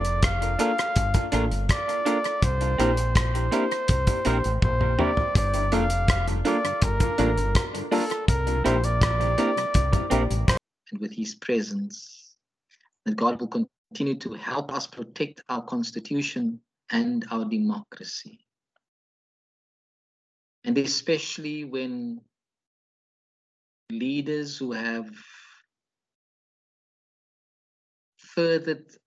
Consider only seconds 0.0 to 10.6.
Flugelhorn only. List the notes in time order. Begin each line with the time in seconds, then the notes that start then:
Already playing: D5
0.24 F5
0.61 F5
1.71 D5
2.44 C5
3.17 C5
4.64 C5
5.01 D5
5.37 D5
5.74 F5
6.11 F5
6.47 D5
6.83 A#4
7.93 A4
8.29 A#4
8.65 C5
8.84 D5
10.48 C5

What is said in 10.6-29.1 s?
and with His presence. And God will continue to help us protect our Constitution and our democracy. And especially when leaders who have furthered